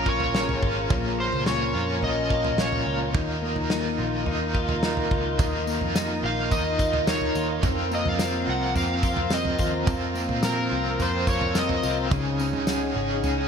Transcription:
Already playing: A#1 A#2 F3 A#3 C#4 F4 A#4 C#5 A#5
0.06 F4 C#5, kick
0.20 floor tom
0.34 C#4 G#4, snare
0.49 floor tom
0.61 G#1 A#3 C#4 F4, kick
0.90 A#1 A#2 F3 A#3 C#4 F4, kick, floor tom
1.18 A#3 C5
1.33 C#2, floor tom
1.46 C#4 C#5, snare
1.73 F2 A#3 C#4 F4
2.01 A#1 A#2 F3 A#3 C#4 D#5, floor tom
2.05 C#4 F4
2.30 F4, kick
2.45 floor tom
2.58 C#4 C#5, snare
2.72 floor tom
2.86 C#2 F4
3.13 D#2 D#3 A#3 F4 A#4 D#5, kick, floor tom
3.17 D#4 F4
3.42 A#3
3.56 D#2, floor tom
3.70 D#4, snare
3.98 A#1 F4
4.24 D#2 D#3 A#3 D#4, floor tom
4.28 D#4 F4
4.54 F4, kick
4.69 floor tom
4.82 D#4, snare
4.97 floor tom
5.11 C#2 F4, kick
5.39 D#2 D#3 A#3 D#4 F4, kick, floor tom, tambourine
5.67 A#3, tambourine
5.81 F2, floor tom
5.94 D#4, snare, tambourine
6.22 A#1 A#3 D#4 F4 F5
6.49 D#2 D#3 A#3 D#4 D#5, kick, floor tom, tambourine
6.53 D#4 F4
6.79 F4, kick, tambourine
6.93 floor tom
7.07 D#4 A#4 C#5, snare, tambourine
7.21 floor tom
7.35 D#2 F4, tambourine
7.61 F2 F3 A#3 C4 F4 A#4 C5, kick, floor tom, tambourine
7.91 A#3 D#5, tambourine
8.05 F2 F5, floor tom
8.19 C4, snare, tambourine
8.45 C2 A#3 C4 F4
8.50 F#5
8.74 F2 F3 A#3 C4 F5, floor tom, tambourine
8.79 F4
9.03 F4, kick, tambourine
9.16 floor tom
9.30 C4 D#5, snare, tambourine
9.45 floor tom
9.58 D#2 F4, kick, tambourine
9.86 F2 F3 A#3 C4 F4 F5, kick, floor tom, tambourine
10.14 A#3, tambourine
10.29 A#2, floor tom
10.42 C4 A#4, snare, tambourine
10.70 C2 A#3 C4 F4
10.98 F2 F3 A#3 C4 F4 C5, floor tom, tambourine
11.27 F4 C#5, kick, tambourine
11.41 floor tom
11.55 C4 D#5, snare, tambourine
11.69 floor tom
11.82 C2 A#3 C4 F4, tambourine
12.10 C#2 C#3 G#3 C#4 D#4 G#4 C#5 G#5, kick, floor tom, tambourine
12.39 C#4, tambourine
12.53 C#2, floor tom
12.67 D#4 F#5, snare, tambourine
12.94 G#1 C#4 D#4 G#4
13.23 C#2 C#3 G#3 C#4 D#4 G#4, floor tom, tambourine
13.38 D#4

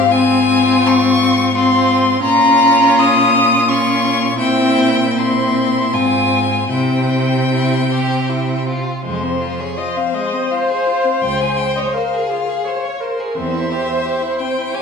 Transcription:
Already playing: G#2 F5
0.10 C4 F4 G#5
0.87 C#6
1.54 C4 F4 C6
2.22 A#2 C#4 F4 A#5
2.99 D#6
3.68 C#4 F4 C#6
4.38 A#2 C4 E4 G5
5.17 C4 E4 C6
5.92 G#2 C4 F4 G#5
6.70 C3 C4 E4 G5
7.52 E4
7.91 G4
8.29 E4
8.68 F4
9.04 F2 G#3 C5
9.23 C4
9.41 F4
9.60 G#4 C#5
9.77 F4 C5 D#5
9.97 C4 F5
10.14 G#3 D#5
10.33 C4
10.51 F4 F5
10.69 G#4
10.86 F4
11.04 C4
11.21 C#2 F4 G5
11.41 G#4 G#5
11.57 C5 G5
11.76 C#5 D#5
11.93 A#4 C5 F5
12.13 G#4
12.28 F4 G#4
12.49 G#4
12.64 C5 C#5
12.85 C#5
13.00 A#4 C5
13.20 G#4
13.35 E2 C4 C5 E5
13.54 E4
13.71 G4
13.87 C5
14.05 G4
14.22 E4
14.40 C4 G5
14.58 E4
14.74 G4 C#5 G#5

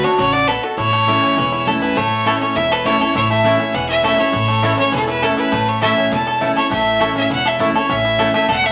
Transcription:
Already playing: A3 F#4 A4
0.04 D4 F#4 C#5
0.18 A1 C#3 F#3 C#5
0.32 F#4 D5
0.48 B2 A4 B4
0.63 F#4 A4
0.77 A1 A2 E4 C#5
0.93 A3
1.07 E3 A3 C#4 E4
1.23 C#4
1.36 E1 E2 E3
1.52 E4
1.65 E3 A3 C#4 E4 A4
1.82 E4 B4
1.95 A1 A2 A3 C#5
2.24 E3 A3 C#4 E4 A4 C#5 A5
2.40 C#4 E4 C#5
2.55 E1 E2 E4 E5
2.72 A4 B4
2.84 E3 A3 C#4 E4 C#5 A5
2.99 C#4 E4 A4
3.13 A1 A2 E4 C#5
3.30 A3 E5
3.43 E3 A3 C#4 E4 C#5 A5
3.57 C#4 E4
3.72 E1 E2 E3 F#5
3.89 E4 E5
4.02 E3 A3 C#4 E4 A4 C#5 E5 A5
4.18 C#4 E4 C#5
4.32 A1 A2 E4
4.48 A3
4.62 E3 A3 C#4 E4 C#5 A5
4.77 C#4 E4 C#5
4.92 E1 E2 E3 A4
5.08 E4 B4
5.22 E3 A3 C#4 E4 A4 C#5 A5
5.37 E4 B4
5.52 A1 A2 A3
5.68 C#5
5.82 E3 A3 C#4 E4 A4 C#5 E5 A5
5.98 C#4
6.12 E1 E2 E4 A5
6.27 A4
6.41 E3 A3 C#4 E4 C#5 A5
6.56 C#4 E4 A4 C#5
6.70 A1 A2 A3 E5
7.00 E3 A3 C#4 E4 A4 C#5 A5
7.14 C#4 E4 E5
7.30 E1 E2 E4 F#5
7.45 A4 E5
7.59 E3 A3 C#4 E4 C#5 A5
7.74 C#4 E4 A4 C#5
7.89 A1 A2 C#4 E5
8.05 E4
8.18 E3 A3 C#4 E4 A4 C#5 A5
8.34 A3 C#4 E4 E5
8.48 E1 E2 A4 F#5
8.64 A3 E5

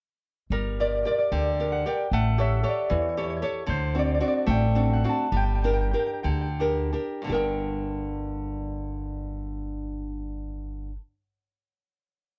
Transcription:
0.50 G1 G3 A#4
0.80 G4 A#4 D5
0.90 D5
0.95 D5
1.03 G4 A#4 D5
1.11 D5
1.18 D5
1.32 D2 D3 G5
1.60 G4 A#4 D5
1.72 F#5
1.86 G4 A#4 D5 G5
2.11 A1 A3 F#5
2.38 G4 A4 C#5 E5
2.63 G4 A4 C#5
2.68 D5
2.90 E2 E3 C#5
3.02 C#5
3.09 C#5
3.17 G4 A4 C#5
3.24 C#5
3.30 C#5
3.37 C#5
3.42 G4 A4 C#5
3.67 D2 D3 C5
3.95 C4 D4 F#4
3.99 D5
4.05 D5
4.14 D5
4.20 C4 D4 F#4 D5
4.28 D5
4.37 D5
4.47 A1 A3 G5
4.75 C4 D4 F#4
4.93 F#5
5.04 C4 D4 F#4
5.09 A5
5.32 G1 G3
5.36 G5
5.46 G5
5.55 G5
5.62 D4 G4 A#4 G5
5.73 G5
5.81 G5
5.91 D4 G4 A#4 G5
5.99 G5
6.06 G5
6.13 G5
6.23 D2 D3 G5
6.31 G5
6.41 G5
6.60 D4 G4 A#4
6.93 D4 G4 A#4
7.22 G2 D3
7.27 G1 D4 G4
7.32 A#4 G5

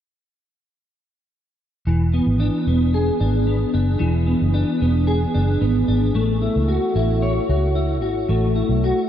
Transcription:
1.87 E1 E3
2.14 B3
2.27 G#1
2.40 D4
2.67 E1 B3
2.94 G#4
3.20 G#1 D4
3.47 B3
3.74 F#1 D4
3.99 E1 E3
4.27 B3
4.42 F#1
4.54 D4
4.82 E1 B3
5.07 G#4
5.34 F#1 D4
5.61 G#1 B3
5.88 G#1 D4
6.15 A1 A3
6.42 E4
6.56 C#2
6.68 F#4
6.95 A1 E4
7.22 C#5
7.49 C#2 F#4
7.75 E4
8.02 G#1 F#4
8.29 A1 A3
8.56 E4
8.69 B1
8.84 F#4

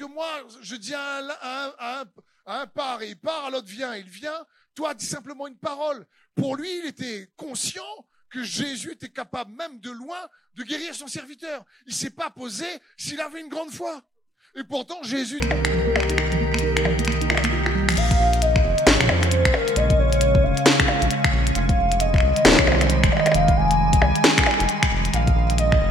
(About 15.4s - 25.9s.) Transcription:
Already playing: C2 D#3 A#3 G4 A#4
15.42 A#3, finger snap, closed hi-hat
15.51 D#4, percussion blips
15.65 D#4, finger snap, closed hi-hat
15.73 F3
15.87 A#3
15.96 A#3 G4, finger snap, percussion blips
16.00 finger snap
16.03 finger snap
16.10 D#4, closed hi-hat
16.18 D#4 A#4, finger snap
16.32 F3, closed hi-hat
16.40 A#3
16.54 A#3, finger snap
16.59 closed hi-hat
16.63 D#4
16.77 D#4, finger snap, closed hi-hat
16.85 F3, percussion blips
16.99 A#3, closed hi-hat
17.05 A#3, finger snap, closed hi-hat
17.12 closed hi-hat
17.21 D#4, closed hi-hat
17.30 F4, finger snap, percussion blips
17.35 finger snap, percussion blips
17.37 percussion blips
17.44 A#3, finger snap, closed hi-hat
17.52 F4
17.66 F4, finger snap
17.75 G3
17.89 F3, finger snap, closed hi-hat
17.90 closed hi-hat
17.92 closed hi-hat
17.94 closed hi-hat
17.95 A#1 G#3 F5, closed hi-hat
17.97 C#3 C#4, closed hi-hat, crash
18.11 kick, closed hi-hat
18.20 A#1
18.33 closed hi-hat
18.42 D#5, closed hi-hat
18.56 finger snap, kick
18.64 F1
18.78 closed hi-hat
18.87 G#1 C#5, snare, closed hi-hat, percussion blips
19.01 finger snap, kick, closed hi-hat
19.02 kick
19.04 kick
19.06 kick
19.07 F2 C5, finger snap, kick, percussion blips
19.23 finger snap, closed hi-hat
19.31 closed hi-hat
19.45 A#1, finger snap, kick, closed hi-hat
19.54 A#4, percussion blips
19.68 closed hi-hat
19.76 A#1 D#5, closed hi-hat
19.90 kick, closed hi-hat
19.99 A#1 C#5
20.13 closed hi-hat
20.21 closed hi-hat
20.35 kick
20.43 F1 F5
20.57 closed hi-hat
20.66 snare, closed hi-hat
20.80 finger snap, kick, closed hi-hat
20.88 percussion blips
21.02 A#1, closed hi-hat
21.11 closed hi-hat
21.24 finger snap, kick, closed hi-hat
21.33 A#1
21.47 closed hi-hat
21.55 F1 D#3 G3 F5, closed hi-hat
21.69 kick, closed hi-hat
21.78 F1
21.92 closed hi-hat
22.00 D#5, closed hi-hat
22.14 finger snap, kick
22.16 finger snap
22.18 finger snap
22.20 C2, finger snap
22.36 closed hi-hat
22.45 D#1 C#5, snare, closed hi-hat, percussion blips
22.48 snare
22.52 snare
22.55 finger snap, kick, snare
22.67 C2 C5, finger snap, percussion blips
22.72 percussion blips
22.75 percussion blips
22.81 finger snap, closed hi-hat, percussion blips
22.87 closed hi-hat, percussion blips
23.04 F1, finger snap, kick, closed hi-hat
23.12 D#5, percussion blips
23.17 percussion blips
23.20 percussion blips
23.26 closed hi-hat, percussion blips
23.32 F1 F5, closed hi-hat, percussion blips
23.48 kick, closed hi-hat
23.57 F1 G#5
23.71 closed hi-hat
23.93 kick, closed hi-hat
24.02 C2 G#5, percussion blips
24.16 closed hi-hat
24.24 snare, closed hi-hat
24.38 finger snap, kick, closed hi-hat
24.44 finger snap
24.46 finger snap, percussion blips
24.51 finger snap
24.54 finger snap
24.60 F1, closed hi-hat
24.69 closed hi-hat
24.83 finger snap, kick, closed hi-hat
24.91 F1
25.05 closed hi-hat
25.14 A#1 C#3 C#4 F5, closed hi-hat
25.27 kick, closed hi-hat
25.36 A#1
25.50 closed hi-hat
25.58 D#5, closed hi-hat
25.72 finger snap, kick
25.81 F1

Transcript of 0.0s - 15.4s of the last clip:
moi, je dis à un, à part et il part, à l'autre vient, il vient. Toi, dis simplement une parole. Pour lui, il était conscient que Jésus était capable, même de loin, de guérir son serviteur. Il s'est pas posé s'il avait une grande foi. Et pourtant, Jésus